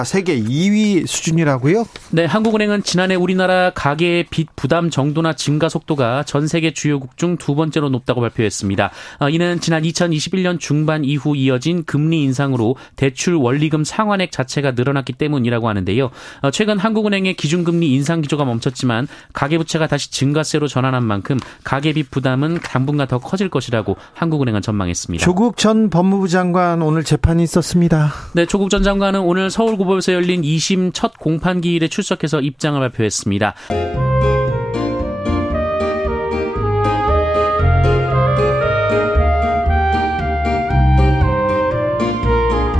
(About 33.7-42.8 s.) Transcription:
33.70 C4 F4 G#4
33.94 C2 C5
34.21 C4 F4 G#4
34.47 A#1 A#4
34.74 A#3 D4 F4
34.78 C5
34.99 G2 D5
35.25 F2 A#3 D4 F4
35.50 D#2 G4 D#5
35.80 A#3 D#4 G4
36.05 D#2 A#4
36.31 A#3 D#4 G4
36.38 A#4
36.53 G#1 G#4
36.63 G#4
36.84 C4 D#4 G#4
37.07 D#2 D#5
37.34 C4 D#4 G#4
37.59 F1 A#4 F5
37.84 C4 F4 G#4
38.08 C2 G#4
38.13 C5
38.27 D5
38.36 C4 F4 G#4
38.60 G#1 A#4 D#5
38.89 A#3 D#4 G#4
39.14 D2 G#4
39.19 F5
39.42 A#3 D#4 G#4
39.62 D#2 G4
39.70 G5
39.92 A#3 D#4 G4
40.19 D2 F5
40.45 A#3 D#4 G4
40.68 C2 D#4 G5
40.97 C4 D#4 G4
41.21 G2 C5
41.49 C4 D#4 G4
41.71 A#1 F4 D5
42.00 A#3 D4 F4
42.23 A#1 A#4
42.50 A#3 D4 F4 G#4
42.67 G#4
42.74 D#2 G4

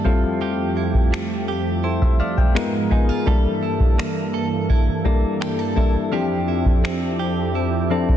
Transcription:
Already playing: A#3 E4 A4
0.04 F2 F3 G3 A3 C4 E4 F4 G4 A4, kick
0.41 F3 G4
0.77 E4
0.94 kick
1.12 A3, finger snap
1.48 G4
1.84 E4 A4 C5
2.02 C5 E5, kick
2.20 A3 D5 F5
2.38 E5 G5, kick
2.55 G#2 F3 G#3 B3 D#4 F4 A#4, finger snap
2.90 G#3 B3 D#4 F4 G#4, kick
3.09 F4
3.26 G2 E3 G3 A#3 D4 E4 A4, kick
3.63 E4
3.80 kick
3.98 A#3, finger snap
4.34 A4
4.70 E4, kick
5.04 G3 A#3 D4 E4 A4, kick
5.41 G4, finger snap
5.59 A4
5.76 G3 A#3 D4 E4 A4, kick
6.11 F2 F3 C4 D4 E4 G4
6.48 E4
6.66 kick
6.84 C4, finger snap
7.19 G4
7.55 E4
7.90 F3 C4 D4 E4 A4
8.09 kick

